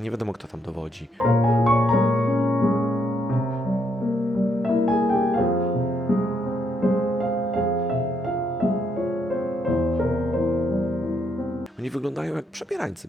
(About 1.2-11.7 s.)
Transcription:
<<
  \new Staff \with { instrumentName = "Grand piano" } { \time 3/4 \key f \minor \tempo 4 = 87 << { \tuplet 3/2 { bes''8 aes''8 des'''8 } bes''2~ | bes''2 \tuplet 3/2 { e''8 aes''8 g''8 } | f''2 c''8 f''8 | f''8 e''8 f''8 e''8 des''8 c''8 |
c''8 bes'8 c''4 r4 | } \\ { \tuplet 3/2 { <bes' des'' f''>8 aes'8 des''8 } <bes' des''>2~ | <bes' des''>2 \tuplet 3/2 { e'8 aes'8 g'8 } | <f' aes' c''>2 r4 | aes'4. r4. |
e'4. r4. | } >> }
  \new Staff \with { instrumentName = "Grand piano" } { \clef bass \time 3/4 \key f \minor bes,8 f8 aes8 des'8 aes4 | c8 g8 bes8 g8 bes4 | f,8 c8 aes8 c'8 aes4 | f,8 c8 f8 aes8 f8 c'8 |
e,8 c8 e8 g8 e8 c'8 | }
>>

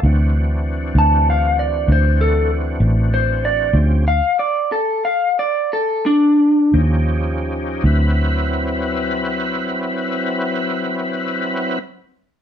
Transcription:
<<
  \new Staff \with { instrumentName = "Clean electric guitar" } { \time 12/8 \key d \mixolydian \tempo 4. = 59 r4. a''8 f''8 d''8 c''8 a'8 r4 c''8 d''8 | r8 f''8 d''8 a'8 f''8 d''8 a'8 d'4 r4. | r1. | }
  \new Staff \with { instrumentName = "Tonewheel organ" } { \time 12/8 \key d \mixolydian <e c' d' fis'>1. | <f c' cis' g'>8 r1 <f des' ees' g'>4. | <fis c' e' b'>1. | }
  \new Staff \with { instrumentName = "Fingered electric bass" } { \clef bass \time 12/8 \key d \mixolydian d,4. d,4. d,4. a,,4. | d,4 r2. r8 ees,4. | d,1. | }
>>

